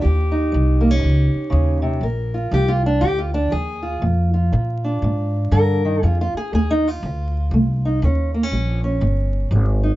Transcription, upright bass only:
X:1
M:4/4
L:1/8
Q:"Swing" 1/4=120
K:Eb
V:1 name="Upright bass" clef=bass
E,,2 C,,2 _D,, z E,,2 | B,,,2 C,,2 D,,2 E,,2 | F,,2 B,,2 A,,2 G,,2 | F,, z E,,2 D,,2 C,,2 |
E,,2 B,,,2 G,,,2 A,,,2 |]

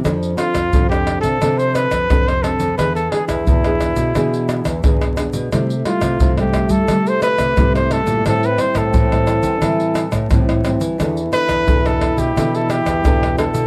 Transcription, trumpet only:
X:1
M:4/4
L:1/16
Q:1/4=88
K:Ephr
V:1 name="Trumpet"
z2 F3 G2 A2 c B3 c A2 | B A ^G E8- E3 z2 | z2 F3 G2 A2 c B3 c A2 | A B c A8- A3 z2 |
z2 B3 A2 G2 A G4 A2 |]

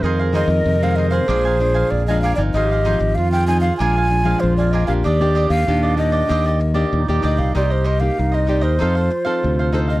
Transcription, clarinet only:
X:1
M:4/4
L:1/8
Q:1/4=96
K:Eb
V:1 name="Clarinet"
B4 A3 z | G2 F2 F4 | G2 D3 z E2 | [K:Cm] G2 E2 F4 |]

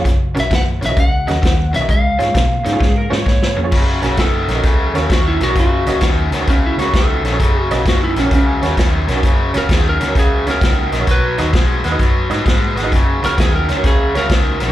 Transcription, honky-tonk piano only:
X:1
M:4/4
L:1/16
Q:"Swing" 1/4=130
K:F#
V:1 name="Honky-tonk piano"
z2 [CFAc] z3 [Ac] [CFAd] z2 [CFAd] z3 [Ac] [CFAd] | z2 [CEGc] z3 [Gc] [CEGc] z2 [CEGc] z3 [Gc] [CEGc] | z2 [CFAc] z3 [Ac] [CFAd] z2 [CFAc] z3 [Ac] [CFAc] | z2 [CFAd] z3 [Ac] [CFAc] z2 [CFAc] z3 [Ac] [CFAc] |
z2 [CFAd] z3 [Ac] [CFAc] z2 [CFAc] z3 [Ac] [CFAc] | z2 [CFAc] z3 [Ac] [CFAc] z2 [CFAc] z3 [Ad] [CFAc] | z2 [DFBd] z3 [Bf] [DFBd] z2 [DFBd] z3 [Bf] [DFBd] | z2 [CFAc] z3 [Ac] [CFAc] z2 [CFAc] z3 [Ac] [CFAc] |]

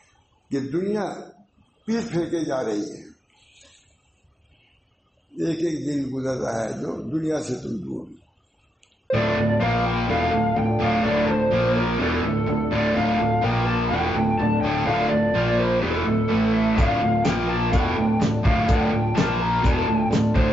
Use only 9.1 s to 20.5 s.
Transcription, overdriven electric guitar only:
X:1
M:4/4
L:1/8
Q:1/4=126
K:Dm
V:1 name="Overdriven electric guitar" clef=bass
[D,,A,,D,] [D,,A,,] [B,,F,B,]2 [E,,=B,,E,] [D,,A,,] [D,,A,,] [D,,A,,D,] | [D,,A,,D,] [D,,A,,] [B,,F,B,]2 [E,,=B,,E,] [D,,A,,] [D,,A,,] [D,,A,,D,] | [D,,A,,D,] [D,,A,,] [B,,F,B,]2 [E,,=B,,E,] [D,,A,,] [D,,A,,] [D,,A,,D,] | [D,,A,,D,] [D,,A,,] [B,,F,B,]2 [E,,=B,,E,] [D,,A,,] [A,,E,A,]2 |
[D,,A,,D,] [D,,A,,] [B,,F,B,]2 [E,,=B,,E,] [D,,A,,] [D,,A,,] [D,,A,,D,] | [D,,A,,D,] [D,,A,,] [B,,F,B,]2 [E,,=B,,E,] [D,,A,,] [D,,A,,] [D,,A,,D,] |]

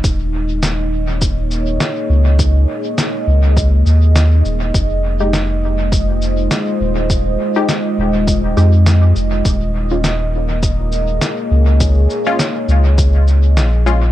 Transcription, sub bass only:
X:1
M:4/4
L:1/8
Q:"Swing 16ths" 1/4=102
K:Ebmix
V:1 name="Sub bass" clef=bass
E,,,6 z D,,- | D,, z2 D,,2 E,,2 E,,, | F,,,6 z E,,,- | E,,, z2 E,,,2 F,,2 F,,, |
E,,,6 z D,,- | D,, z2 D,,3 B,,,2 |]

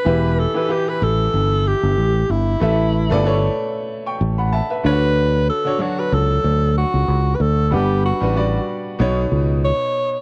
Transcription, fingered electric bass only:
X:1
M:4/4
L:1/16
Q:"Swing 16ths" 1/4=94
K:Edor
V:1 name="Fingered electric bass" clef=bass
E,,,3 z3 A,,,2 G,,,3 G,,, A,,,2 G,,,2 | A,,,3 G,,,3 z4 A,,,3 z D,,2- | D,,3 z3 C,,2 D,,3 C,, C,,2 D,,2 | G,,,3 A,,,3 z2 B,,,2 C,,3 z3 |]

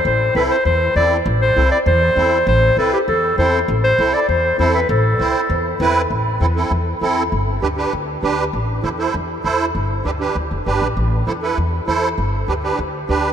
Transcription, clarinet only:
X:1
M:4/4
L:1/16
Q:1/4=198
K:Am
V:1 name="Clarinet"
c4 B2 c2 c4 d3 z | z2 c4 d2 c8 | c4 A2 G2 A4 c3 z | z2 c4 d2 c4 c2 B2 |
A12 z4 | z16 | z16 | z16 |
z16 | z16 | z16 |]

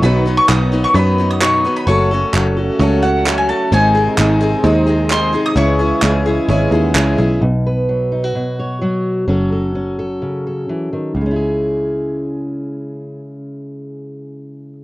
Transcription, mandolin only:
X:1
M:4/4
L:1/16
Q:1/4=129
K:C#m
V:1 name="Mandolin"
b3 c' d'3 c' b3 d' c'3 b | c'8 z2 f3 g a2 | g12 ^b3 d' | c'12 z4 |
z16 | z16 | z16 | z16 |]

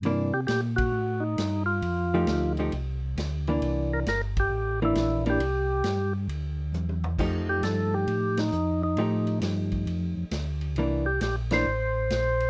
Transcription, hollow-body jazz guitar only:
X:1
M:4/4
L:1/8
Q:"Swing" 1/4=134
K:F
V:1 name="Hollow-body jazz guitar"
[E,B,D] z6 z | z [F,A,_EG]2 [F,A,EG] z3 [=E,B,D]- | [E,B,D]2 z3 [E,B,D]2 [E,B,D] | z8 |
[F,A,_EG]4- [F,A,EG] z3 | [F,A,_EG]4- [F,A,EG] z3 | [E,B,D] z2 [E,B,D] z4 |]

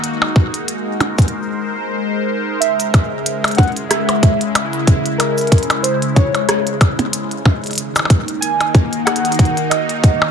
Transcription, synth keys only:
X:1
M:4/4
L:1/8
Q:"Swing 16ths" 1/4=93
K:C#m
V:1 name="Synth keys"
z8 | e3 f e4 | ^A2 ^B c2 z3 | z2 g2 f2 d2 |]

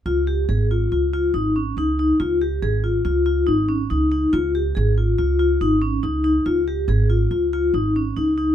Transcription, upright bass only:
X:1
M:5/4
L:1/8
Q:1/4=140
K:Dblyd
V:1 name="Upright bass" clef=bass
D,,2 A,,,2 D,,2 A,,,2 D,,2 | D,,2 A,,,2 D,,2 A,,,2 D,,2 | D,,2 A,,,2 D,,2 A,,,2 D,,2 | D,,2 A,,,2 D,,2 A,,,2 D,,2 |]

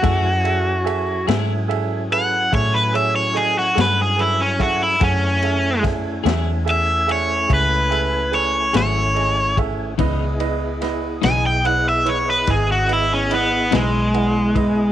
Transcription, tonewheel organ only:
X:1
M:12/8
L:1/8
Q:3/8=48
K:F#dor
V:1 name="Tonewheel organ"
[F,CEg]12 | [A,CEg]12 | [B,EGd]12 |]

